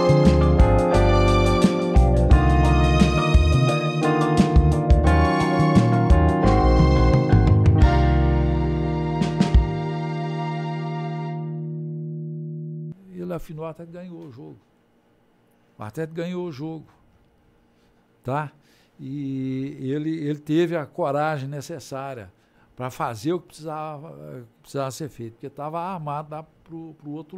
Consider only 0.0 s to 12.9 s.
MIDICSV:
0, 0, Header, 1, 9, 480
1, 0, Start_track
1, 0, Tempo, 689338
1, 1604, Time_signature, 4, 2, 24, 8
1, 8998, End_track
2, 0, Start_track
2, 0, Title_t, "String section"
2, 0, Program_c, 0, 48
2, 0, Note_on_c, 0, 72, 99
2, 0, Note_on_c, 0, 84, 108
2, 389, Note_off_c, 0, 72, 0
2, 389, Note_off_c, 0, 84, 0
2, 642, Note_on_c, 0, 86, 109
2, 645, Note_on_c, 0, 74, 98
2, 1349, Note_off_c, 0, 86, 0
2, 1350, Note_off_c, 0, 74, 0
2, 1605, Note_on_c, 0, 75, 100
2, 1606, Note_on_c, 0, 87, 102
2, 3257, Note_off_c, 0, 75, 0
2, 3258, Note_off_c, 0, 87, 0
2, 3520, Note_on_c, 0, 85, 108
2, 3523, Note_on_c, 0, 73, 96
2, 4228, Note_off_c, 0, 85, 0
2, 4230, Note_off_c, 0, 73, 0
2, 4486, Note_on_c, 0, 72, 91
2, 4487, Note_on_c, 0, 84, 98
2, 5192, Note_off_c, 0, 72, 0
2, 5192, Note_off_c, 0, 84, 0
2, 5445, Note_on_c, 0, 82, 86
2, 5446, Note_on_c, 0, 67, 74
2, 5446, Note_on_c, 0, 77, 80
2, 7825, Note_off_c, 0, 82, 0
2, 7826, Note_off_c, 0, 67, 0
2, 7827, Note_off_c, 0, 77, 0
2, 8998, End_track
3, 0, Start_track
3, 0, Title_t, "Clean electric guitar"
3, 0, Program_c, 1, 27
3, 286, Note_on_c, 1, 68, 79
3, 287, Note_on_c, 1, 74, 92
3, 289, Note_on_c, 1, 65, 70
3, 290, Note_on_c, 1, 60, 70
3, 384, Note_off_c, 1, 60, 0
3, 385, Note_off_c, 1, 68, 0
3, 385, Note_off_c, 1, 74, 0
3, 386, Note_off_c, 1, 65, 0
3, 639, Note_on_c, 1, 59, 78
3, 642, Note_on_c, 1, 65, 83
3, 642, Note_on_c, 1, 67, 73
3, 644, Note_on_c, 1, 74, 77
3, 753, Note_off_c, 1, 59, 0
3, 755, Note_off_c, 1, 65, 0
3, 755, Note_off_c, 1, 67, 0
3, 755, Note_off_c, 1, 74, 0
3, 1008, Note_on_c, 1, 74, 56
3, 1010, Note_on_c, 1, 67, 54
3, 1014, Note_on_c, 1, 65, 43
3, 1015, Note_on_c, 1, 59, 41
3, 1085, Note_off_c, 1, 74, 0
3, 1086, Note_off_c, 1, 67, 0
3, 1088, Note_off_c, 1, 59, 0
3, 1088, Note_off_c, 1, 65, 0
3, 1350, Note_on_c, 1, 59, 66
3, 1353, Note_on_c, 1, 65, 62
3, 1354, Note_on_c, 1, 67, 61
3, 1358, Note_on_c, 1, 74, 64
3, 1444, Note_off_c, 1, 59, 0
3, 1446, Note_off_c, 1, 65, 0
3, 1446, Note_off_c, 1, 67, 0
3, 1448, Note_off_c, 1, 74, 0
3, 1486, Note_on_c, 1, 74, 55
3, 1488, Note_on_c, 1, 65, 51
3, 1488, Note_on_c, 1, 67, 54
3, 1490, Note_on_c, 1, 59, 52
3, 1564, Note_off_c, 1, 74, 0
3, 1565, Note_off_c, 1, 65, 0
3, 1565, Note_off_c, 1, 67, 0
3, 1566, Note_off_c, 1, 59, 0
3, 1833, Note_on_c, 1, 63, 79
3, 1839, Note_on_c, 1, 65, 79
3, 1843, Note_on_c, 1, 70, 91
3, 1843, Note_on_c, 1, 74, 83
3, 1950, Note_off_c, 1, 63, 0
3, 1953, Note_off_c, 1, 65, 0
3, 1955, Note_off_c, 1, 70, 0
3, 1955, Note_off_c, 1, 74, 0
3, 2212, Note_on_c, 1, 74, 74
3, 2214, Note_on_c, 1, 70, 80
3, 2218, Note_on_c, 1, 65, 71
3, 2219, Note_on_c, 1, 63, 62
3, 2308, Note_off_c, 1, 74, 0
3, 2309, Note_off_c, 1, 70, 0
3, 2311, Note_off_c, 1, 63, 0
3, 2311, Note_off_c, 1, 65, 0
3, 2556, Note_on_c, 1, 63, 74
3, 2557, Note_on_c, 1, 65, 74
3, 2563, Note_on_c, 1, 70, 83
3, 2566, Note_on_c, 1, 74, 81
3, 2672, Note_off_c, 1, 63, 0
3, 2672, Note_off_c, 1, 65, 0
3, 2675, Note_off_c, 1, 70, 0
3, 2676, Note_off_c, 1, 74, 0
3, 2932, Note_on_c, 1, 74, 61
3, 2936, Note_on_c, 1, 65, 49
3, 2936, Note_on_c, 1, 70, 51
3, 2939, Note_on_c, 1, 63, 47
3, 3007, Note_off_c, 1, 74, 0
3, 3009, Note_off_c, 1, 65, 0
3, 3009, Note_off_c, 1, 70, 0
3, 3011, Note_off_c, 1, 63, 0
3, 3283, Note_on_c, 1, 63, 51
3, 3286, Note_on_c, 1, 65, 52
3, 3291, Note_on_c, 1, 70, 54
3, 3293, Note_on_c, 1, 74, 57
3, 3371, Note_off_c, 1, 63, 0
3, 3372, Note_off_c, 1, 65, 0
3, 3375, Note_off_c, 1, 70, 0
3, 3376, Note_off_c, 1, 74, 0
3, 3405, Note_on_c, 1, 74, 46
3, 3409, Note_on_c, 1, 70, 57
3, 3412, Note_on_c, 1, 65, 49
3, 3415, Note_on_c, 1, 63, 44
3, 3484, Note_off_c, 1, 74, 0
3, 3486, Note_off_c, 1, 70, 0
3, 3487, Note_off_c, 1, 65, 0
3, 3489, Note_off_c, 1, 63, 0
3, 3755, Note_on_c, 1, 61, 84
3, 3761, Note_on_c, 1, 66, 82
3, 3764, Note_on_c, 1, 70, 88
3, 3765, Note_on_c, 1, 77, 92
3, 3871, Note_off_c, 1, 61, 0
3, 3874, Note_off_c, 1, 66, 0
3, 3876, Note_off_c, 1, 70, 0
3, 3876, Note_off_c, 1, 77, 0
3, 4124, Note_on_c, 1, 77, 77
3, 4125, Note_on_c, 1, 70, 79
3, 4131, Note_on_c, 1, 66, 68
3, 4132, Note_on_c, 1, 61, 65
3, 4224, Note_off_c, 1, 77, 0
3, 4225, Note_off_c, 1, 70, 0
3, 4227, Note_off_c, 1, 66, 0
3, 4228, Note_off_c, 1, 61, 0
3, 4475, Note_on_c, 1, 63, 69
3, 4475, Note_on_c, 1, 68, 64
3, 4478, Note_on_c, 1, 72, 68
3, 4483, Note_on_c, 1, 78, 77
3, 4591, Note_off_c, 1, 63, 0
3, 4592, Note_off_c, 1, 68, 0
3, 4593, Note_off_c, 1, 72, 0
3, 4595, Note_off_c, 1, 78, 0
3, 4845, Note_on_c, 1, 78, 51
3, 4847, Note_on_c, 1, 68, 52
3, 4848, Note_on_c, 1, 72, 56
3, 4851, Note_on_c, 1, 63, 44
3, 4924, Note_off_c, 1, 78, 0
3, 4925, Note_off_c, 1, 68, 0
3, 4926, Note_off_c, 1, 72, 0
3, 4927, Note_off_c, 1, 63, 0
3, 5079, Note_on_c, 1, 78, 70
3, 5081, Note_on_c, 1, 72, 62
3, 5084, Note_on_c, 1, 68, 66
3, 5087, Note_on_c, 1, 63, 57
3, 5182, Note_off_c, 1, 78, 0
3, 5183, Note_off_c, 1, 72, 0
3, 5184, Note_off_c, 1, 68, 0
3, 5186, Note_off_c, 1, 63, 0
3, 5422, Note_on_c, 1, 63, 71
3, 5437, Note_on_c, 1, 70, 72
3, 5451, Note_on_c, 1, 74, 79
3, 5460, Note_on_c, 1, 77, 77
3, 7860, Note_off_c, 1, 63, 0
3, 7874, Note_off_c, 1, 70, 0
3, 7888, Note_off_c, 1, 74, 0
3, 7897, Note_off_c, 1, 77, 0
3, 8998, End_track
4, 0, Start_track
4, 0, Title_t, "Tine electric piano"
4, 0, Program_c, 2, 4
4, 0, Control_c, 2, 64, 127
4, 0, Note_on_c, 2, 53, 111
4, 0, Note_on_c, 2, 60, 105
4, 0, Note_on_c, 2, 62, 104
4, 0, Note_on_c, 2, 68, 117
4, 260, Note_off_c, 2, 53, 0
4, 263, Note_off_c, 2, 60, 0
4, 266, Note_off_c, 2, 62, 0
4, 271, Note_off_c, 2, 68, 0
4, 405, Note_on_c, 2, 53, 88
4, 414, Note_on_c, 2, 60, 77
4, 420, Note_on_c, 2, 62, 77
4, 426, Note_on_c, 2, 68, 93
4, 626, Note_off_c, 2, 53, 0
4, 634, Note_on_c, 2, 53, 92
4, 639, Note_off_c, 2, 62, 0
4, 644, Note_on_c, 2, 59, 84
4, 648, Note_on_c, 2, 62, 81
4, 649, Note_off_c, 2, 60, 0
4, 654, Control_c, 2, 64, 0
4, 655, Note_off_c, 2, 68, 0
4, 658, Note_on_c, 2, 67, 99
4, 760, Control_c, 2, 64, 127
4, 1411, Note_off_c, 2, 53, 0
4, 1416, Note_off_c, 2, 59, 0
4, 1418, Note_off_c, 2, 62, 0
4, 1423, Note_off_c, 2, 67, 0
4, 1599, Note_on_c, 2, 51, 105
4, 1604, Note_on_c, 2, 58, 95
4, 1614, Control_c, 2, 64, 0
4, 1615, Note_on_c, 2, 50, 101
4, 1621, Note_on_c, 2, 65, 115
4, 1751, Control_c, 2, 64, 127
4, 2368, Note_off_c, 2, 51, 0
4, 2370, Note_off_c, 2, 58, 0
4, 2376, Note_off_c, 2, 50, 0
4, 2379, Note_off_c, 2, 65, 0
4, 2797, Note_on_c, 2, 51, 88
4, 2806, Note_on_c, 2, 58, 82
4, 2810, Note_on_c, 2, 50, 84
4, 2815, Note_on_c, 2, 65, 97
4, 3380, Note_off_c, 2, 51, 0
4, 3385, Note_off_c, 2, 58, 0
4, 3387, Note_off_c, 2, 50, 0
4, 3389, Note_off_c, 2, 65, 0
4, 3509, Note_on_c, 2, 51, 101
4, 3516, Note_on_c, 2, 53, 77
4, 3526, Note_on_c, 2, 61, 100
4, 3530, Note_on_c, 2, 65, 116
4, 3534, Control_c, 2, 64, 0
4, 3564, Note_on_c, 2, 54, 88
4, 3569, Note_off_c, 2, 53, 0
4, 3672, Control_c, 2, 64, 127
4, 4097, Note_off_c, 2, 51, 0
4, 4105, Note_off_c, 2, 61, 0
4, 4107, Note_off_c, 2, 65, 0
4, 4124, Note_off_c, 2, 54, 0
4, 4241, Note_on_c, 2, 51, 85
4, 4248, Note_on_c, 2, 54, 73
4, 4253, Note_on_c, 2, 61, 72
4, 4261, Note_on_c, 2, 65, 91
4, 4467, Note_off_c, 2, 51, 0
4, 4476, Note_on_c, 2, 51, 91
4, 4484, Note_on_c, 2, 56, 80
4, 4486, Note_off_c, 2, 54, 0
4, 4489, Note_off_c, 2, 61, 0
4, 4489, Note_on_c, 2, 60, 75
4, 4493, Note_off_c, 2, 65, 0
4, 4495, Control_c, 2, 64, 0
4, 4497, Note_on_c, 2, 66, 98
4, 4600, Control_c, 2, 64, 127
4, 5252, Note_off_c, 2, 51, 0
4, 5257, Note_off_c, 2, 56, 0
4, 5259, Note_off_c, 2, 60, 0
4, 5263, Note_off_c, 2, 66, 0
4, 5399, Note_on_c, 2, 51, 76
4, 5427, Note_on_c, 2, 58, 73
4, 5454, Control_c, 2, 64, 0
4, 5455, Note_on_c, 2, 74, 67
4, 5482, Note_on_c, 2, 65, 82
4, 5570, Control_c, 2, 64, 127
4, 7780, Note_off_c, 2, 51, 0
4, 7808, Note_off_c, 2, 58, 0
4, 7835, Note_off_c, 2, 74, 0
4, 7862, Note_off_c, 2, 65, 0
4, 8998, End_track
5, 0, Start_track
5, 0, Title_t, "French horn section"
5, 0, Program_c, 3, 60
5, 0, Note_on_c, 3, 50, 84
5, 0, Note_on_c, 3, 56, 70
5, 0, Note_on_c, 3, 60, 69
5, 0, Note_on_c, 3, 65, 87
5, 639, Note_off_c, 3, 56, 0
5, 640, Note_off_c, 3, 60, 0
5, 644, Note_on_c, 3, 59, 69
5, 645, Note_on_c, 3, 55, 69
5, 1588, Note_off_c, 3, 65, 0
5, 1589, Note_off_c, 3, 50, 0
5, 1595, Note_off_c, 3, 55, 0
5, 1595, Note_off_c, 3, 59, 0
5, 8998, End_track
6, 0, Start_track
6, 0, Title_t, "Fingered electric bass"
6, 0, Program_c, 4, 33
6, 63, Note_on_c, 4, 50, 94
6, 154, Note_off_c, 4, 50, 0
6, 172, Note_on_c, 4, 38, 99
6, 375, Note_off_c, 4, 38, 0
6, 418, Note_on_c, 4, 32, 89
6, 524, Note_off_c, 4, 32, 0
6, 656, Note_on_c, 4, 31, 110
6, 1064, Note_off_c, 4, 31, 0
6, 1369, Note_on_c, 4, 35, 90
6, 1573, Note_off_c, 4, 35, 0
6, 1612, Note_on_c, 4, 36, 104
6, 2190, Note_off_c, 4, 36, 0
6, 2331, Note_on_c, 4, 39, 88
6, 2439, Note_off_c, 4, 39, 0
6, 2460, Note_on_c, 4, 48, 90
6, 2552, Note_off_c, 4, 48, 0
6, 3178, Note_on_c, 4, 38, 86
6, 3271, Note_off_c, 4, 38, 0
6, 3416, Note_on_c, 4, 38, 79
6, 3510, Note_off_c, 4, 38, 0
6, 3522, Note_on_c, 4, 39, 102
6, 3635, Note_off_c, 4, 39, 0
6, 3893, Note_on_c, 4, 51, 93
6, 3989, Note_off_c, 4, 51, 0
6, 4006, Note_on_c, 4, 46, 86
6, 4212, Note_off_c, 4, 46, 0
6, 4252, Note_on_c, 4, 39, 92
6, 4360, Note_off_c, 4, 39, 0
6, 4482, Note_on_c, 4, 32, 103
6, 4595, Note_off_c, 4, 32, 0
6, 4614, Note_on_c, 4, 34, 97
6, 4709, Note_off_c, 4, 34, 0
6, 4726, Note_on_c, 4, 36, 84
6, 4837, Note_off_c, 4, 36, 0
6, 4857, Note_on_c, 4, 34, 85
6, 4951, Note_off_c, 4, 34, 0
6, 5100, Note_on_c, 4, 32, 68
6, 5193, Note_off_c, 4, 32, 0
6, 5209, Note_on_c, 4, 44, 89
6, 5414, Note_off_c, 4, 44, 0
6, 5446, Note_on_c, 4, 36, 89
6, 7827, Note_off_c, 4, 36, 0
6, 8998, End_track
7, 0, Start_track
7, 0, Title_t, "Muted clean electric guitar strokes"
7, 159, Note_on_c, 9, 29, 42
7, 229, Note_off_c, 9, 29, 0
7, 393, Note_on_c, 9, 29, 38
7, 462, Note_off_c, 9, 29, 0
7, 525, Note_on_c, 9, 29, 44
7, 595, Note_off_c, 9, 29, 0
7, 888, Note_on_c, 9, 29, 44
7, 958, Note_off_c, 9, 29, 0
7, 1120, Note_on_c, 9, 29, 33
7, 1189, Note_off_c, 9, 29, 0
7, 1249, Note_on_c, 9, 29, 36
7, 1319, Note_off_c, 9, 29, 0
7, 2083, Note_on_c, 9, 29, 38
7, 2152, Note_off_c, 9, 29, 0
7, 2319, Note_on_c, 9, 29, 36
7, 2388, Note_off_c, 9, 29, 0
7, 2451, Note_on_c, 9, 29, 37
7, 2521, Note_off_c, 9, 29, 0
7, 2802, Note_on_c, 9, 29, 35
7, 2872, Note_off_c, 9, 29, 0
7, 3045, Note_on_c, 9, 29, 37
7, 3115, Note_off_c, 9, 29, 0
7, 3174, Note_on_c, 9, 29, 41
7, 3244, Note_off_c, 9, 29, 0
7, 4002, Note_on_c, 9, 29, 38
7, 4071, Note_off_c, 9, 29, 0
7, 4368, Note_on_c, 9, 29, 32
7, 4437, Note_off_c, 9, 29, 0
7, 4717, Note_on_c, 9, 29, 28
7, 4787, Note_off_c, 9, 29, 0
7, 4958, Note_on_c, 9, 29, 38
7, 5028, Note_off_c, 9, 29, 0
7, 5194, Note_on_c, 9, 29, 36
7, 5263, Note_off_c, 9, 29, 0
7, 5321, Note_on_c, 9, 29, 35
7, 5391, Note_off_c, 9, 29, 0
7, 8998, End_track
8, 0, Start_track
8, 0, Title_t, "Muted fingered electric bass strokes"
8, 3048, Note_on_c, 9, 29, 46
8, 3118, Note_off_c, 9, 29, 0
8, 3766, Note_on_c, 9, 29, 45
8, 3836, Note_off_c, 9, 29, 0
8, 4969, Note_on_c, 9, 29, 46
8, 5039, Note_off_c, 9, 29, 0
8, 8998, End_track
9, 0, Start_track
9, 0, Title_t, "Drums"
9, 62, Note_on_c, 9, 42, 44
9, 132, Note_off_c, 9, 42, 0
9, 175, Note_on_c, 9, 42, 74
9, 185, Note_on_c, 9, 38, 97
9, 245, Note_off_c, 9, 42, 0
9, 255, Note_off_c, 9, 38, 0
9, 299, Note_on_c, 9, 42, 32
9, 369, Note_off_c, 9, 42, 0
9, 414, Note_on_c, 9, 36, 95
9, 415, Note_on_c, 9, 42, 62
9, 484, Note_off_c, 9, 36, 0
9, 484, Note_off_c, 9, 42, 0
9, 547, Note_on_c, 9, 42, 46
9, 616, Note_off_c, 9, 42, 0
9, 655, Note_on_c, 9, 42, 73
9, 725, Note_off_c, 9, 42, 0
9, 891, Note_on_c, 9, 42, 78
9, 960, Note_off_c, 9, 42, 0
9, 1017, Note_on_c, 9, 42, 53
9, 1087, Note_off_c, 9, 42, 0
9, 1127, Note_on_c, 9, 42, 99
9, 1141, Note_on_c, 9, 38, 110
9, 1196, Note_off_c, 9, 42, 0
9, 1211, Note_off_c, 9, 38, 0
9, 1265, Note_on_c, 9, 42, 34
9, 1335, Note_off_c, 9, 42, 0
9, 1365, Note_on_c, 9, 36, 80
9, 1370, Note_on_c, 9, 42, 69
9, 1434, Note_off_c, 9, 36, 0
9, 1440, Note_off_c, 9, 42, 0
9, 1508, Note_on_c, 9, 42, 46
9, 1578, Note_off_c, 9, 42, 0
9, 1610, Note_on_c, 9, 36, 108
9, 1612, Note_on_c, 9, 42, 76
9, 1679, Note_off_c, 9, 36, 0
9, 1681, Note_off_c, 9, 42, 0
9, 1738, Note_on_c, 9, 42, 37
9, 1807, Note_off_c, 9, 42, 0
9, 1843, Note_on_c, 9, 42, 77
9, 1912, Note_off_c, 9, 42, 0
9, 1977, Note_on_c, 9, 42, 43
9, 2046, Note_off_c, 9, 42, 0
9, 2086, Note_on_c, 9, 42, 83
9, 2096, Note_on_c, 9, 38, 99
9, 2156, Note_off_c, 9, 42, 0
9, 2166, Note_off_c, 9, 38, 0
9, 2327, Note_on_c, 9, 42, 59
9, 2328, Note_on_c, 9, 36, 89
9, 2397, Note_off_c, 9, 42, 0
9, 2398, Note_off_c, 9, 36, 0
9, 2454, Note_on_c, 9, 42, 47
9, 2524, Note_off_c, 9, 42, 0
9, 2567, Note_on_c, 9, 42, 78
9, 2637, Note_off_c, 9, 42, 0
9, 2805, Note_on_c, 9, 42, 77
9, 2874, Note_off_c, 9, 42, 0
9, 2932, Note_on_c, 9, 42, 52
9, 3001, Note_off_c, 9, 42, 0
9, 3045, Note_on_c, 9, 42, 94
9, 3060, Note_on_c, 9, 38, 114
9, 3115, Note_off_c, 9, 42, 0
9, 3130, Note_off_c, 9, 38, 0
9, 3174, Note_on_c, 9, 36, 93
9, 3178, Note_on_c, 9, 42, 35
9, 3244, Note_off_c, 9, 36, 0
9, 3248, Note_off_c, 9, 42, 0
9, 3285, Note_on_c, 9, 42, 61
9, 3354, Note_off_c, 9, 42, 0
9, 3415, Note_on_c, 9, 36, 93
9, 3422, Note_on_c, 9, 42, 45
9, 3484, Note_off_c, 9, 36, 0
9, 3491, Note_off_c, 9, 42, 0
9, 3529, Note_on_c, 9, 42, 87
9, 3598, Note_off_c, 9, 42, 0
9, 3653, Note_on_c, 9, 42, 36
9, 3723, Note_off_c, 9, 42, 0
9, 3762, Note_on_c, 9, 42, 79
9, 3831, Note_off_c, 9, 42, 0
9, 3897, Note_on_c, 9, 42, 42
9, 3967, Note_off_c, 9, 42, 0
9, 4006, Note_on_c, 9, 42, 74
9, 4016, Note_on_c, 9, 38, 97
9, 4076, Note_off_c, 9, 42, 0
9, 4085, Note_off_c, 9, 38, 0
9, 4131, Note_on_c, 9, 42, 30
9, 4200, Note_off_c, 9, 42, 0
9, 4248, Note_on_c, 9, 36, 89
9, 4248, Note_on_c, 9, 42, 58
9, 4318, Note_off_c, 9, 36, 0
9, 4318, Note_off_c, 9, 42, 0
9, 4377, Note_on_c, 9, 42, 44
9, 4447, Note_off_c, 9, 42, 0
9, 4499, Note_on_c, 9, 38, 59
9, 4569, Note_off_c, 9, 38, 0
9, 4729, Note_on_c, 9, 48, 67
9, 4799, Note_off_c, 9, 48, 0
9, 4969, Note_on_c, 9, 47, 84
9, 5038, Note_off_c, 9, 47, 0
9, 5100, Note_on_c, 9, 45, 75
9, 5169, Note_off_c, 9, 45, 0
9, 5204, Note_on_c, 9, 43, 86
9, 5273, Note_off_c, 9, 43, 0
9, 5333, Note_on_c, 9, 43, 85
9, 5403, Note_off_c, 9, 43, 0
9, 5443, Note_on_c, 9, 49, 70
9, 5445, Note_on_c, 9, 36, 99
9, 5512, Note_off_c, 9, 49, 0
9, 5514, Note_off_c, 9, 36, 0
9, 6414, Note_on_c, 9, 38, 52
9, 6483, Note_off_c, 9, 38, 0
9, 6547, Note_on_c, 9, 38, 72
9, 6617, Note_off_c, 9, 38, 0
9, 6646, Note_on_c, 9, 36, 81
9, 6716, Note_off_c, 9, 36, 0
9, 8998, End_track
0, 0, End_of_file